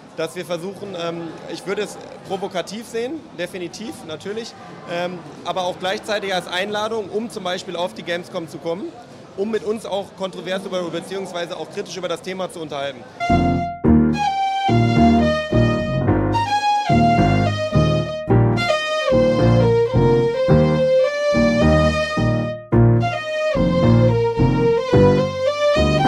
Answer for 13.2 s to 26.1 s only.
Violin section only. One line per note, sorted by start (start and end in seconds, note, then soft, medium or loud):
13.20 13.59 F5 medium
14.14 14.27 G#5 medium
14.25 14.68 G5 medium
14.68 15.24 F5 medium
15.23 15.49 D#5 medium
15.53 15.91 D#5 medium
16.34 16.47 A#5 medium
16.47 16.87 G#5 medium
16.90 17.45 F5 medium
17.46 17.71 D#5 medium
17.73 18.11 D#5 medium
18.57 18.69 F5 loud
18.70 19.11 D#5 medium
19.09 19.66 C5 medium
19.64 19.86 A#4 medium
19.87 19.94 C5 medium
19.93 20.35 A#4 medium
20.36 21.05 C5 medium
21.05 21.61 D5 medium
21.61 22.45 D#5 medium
23.01 23.14 F5 medium
23.15 23.56 D#5 medium
23.55 24.11 C5 medium
24.09 24.34 A#4 medium
24.35 24.75 A#4 medium
24.78 24.93 C5 medium
24.90 25.20 B4 loud
25.19 25.48 C5 medium
25.47 25.75 D5 medium
25.74 26.03 D#5 medium
26.01 26.08 G5 loud